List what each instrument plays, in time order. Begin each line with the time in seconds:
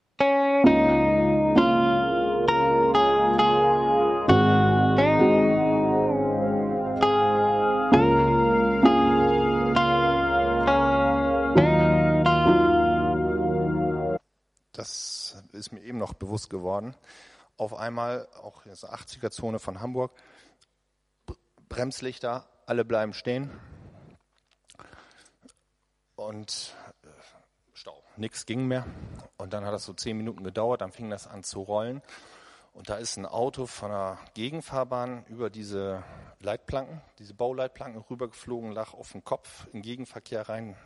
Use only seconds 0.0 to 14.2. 0.20 clean electric guitar C#4
0.64 felt piano C#2 C#3 A#3 C#4 F4, analog synth pad C#3 G#3 A#3 F4, clean electric guitar D#4
1.56 felt piano A#3 C#4 F4, clean electric guitar F4
2.48 clean electric guitar A#4
2.94 clean electric guitar G#4
3.39 clean electric guitar G#4
4.28 felt piano G#1 G#2 G#3 C4 F#4, analog synth pad G#2 C4 F#4, clean electric guitar F#4
4.98 clean electric guitar D#4
5.19 felt piano G#3 C4 F#4
6.12 clean electric guitar C#4, analog synth pad F5
7.03 clean electric guitar G#4
7.92 analog synth pad C#2 C#3 A#3, felt piano C#2 C#3 A#3 C#4 F4, clean electric guitar A#4
8.83 felt piano A#3 C#4 F4, clean electric guitar G#4
9.76 clean electric guitar F4
10.67 clean electric guitar C#4
11.55 analog synth pad D#2 D#3 F#3, felt piano D#2 D#3 F#3 D#4 F4, clean electric guitar D#4
12.26 clean electric guitar F4
12.46 felt piano F#3 D#4 F4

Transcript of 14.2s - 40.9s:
das ist mir eben noch bewusst geworden, auf einmal, auch in der 80er-Zone von Hamburg, Bremslichter, alle bleiben stehen. Und äh, Stau, nichts ging mehr. Und dann hat das so zehn Minuten gedauert, dann fing das an zu rollen. Und da ist ein Auto von der Gegenfahrbahn über diese Leitplanken, diese Bauleitplanken rübergeflogen, lag auf dem Kopf in Gegenverkehr rein.